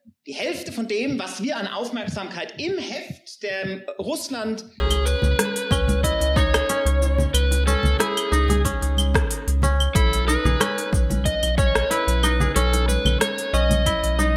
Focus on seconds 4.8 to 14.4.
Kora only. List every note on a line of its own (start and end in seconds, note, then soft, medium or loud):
4.80 5.71 C#4 loud
4.80 4.99 E4 medium
4.80 5.22 F#4 medium
4.80 5.62 G#4 medium
5.71 6.69 C#4 medium
6.03 6.42 E4 medium
6.36 7.99 D#4 loud
6.54 7.90 G#4 medium
6.70 7.67 C#4 loud
7.67 8.64 C#4 loud
7.99 8.38 E4 medium
8.32 9.94 D#4 medium
8.50 9.86 G#4 medium
8.65 9.63 C#4 loud
9.63 10.60 C#4 loud
9.95 10.34 E4 medium
10.28 11.90 D#4 loud
10.45 11.82 G#4 medium
10.60 11.57 C#4 loud
11.58 12.55 C#4 loud
11.91 12.29 E4 medium
12.23 13.86 D#4 medium
12.40 13.77 G#4 medium
12.56 13.53 C#4 loud
13.54 14.37 C#4 loud
13.86 14.25 E4 medium
14.19 14.37 D#4 loud